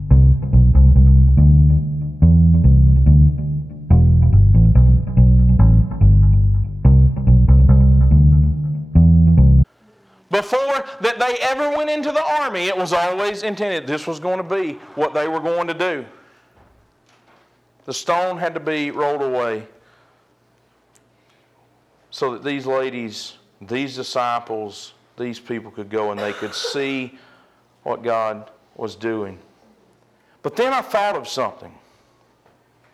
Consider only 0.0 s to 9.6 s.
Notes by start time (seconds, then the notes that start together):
0.11 C2
0.53 B1
0.75 C2
0.96 C2
1.37 D2
2.22 E2
2.64 C2
3.06 D2
3.90 E1
4.32 G1
4.54 A1
4.75 B1
5.17 B1
5.59 A1
6.01 G1
6.85 C2
7.27 B1
7.48 C2
7.69 C2
8.11 D2
8.95 E2
9.37 C2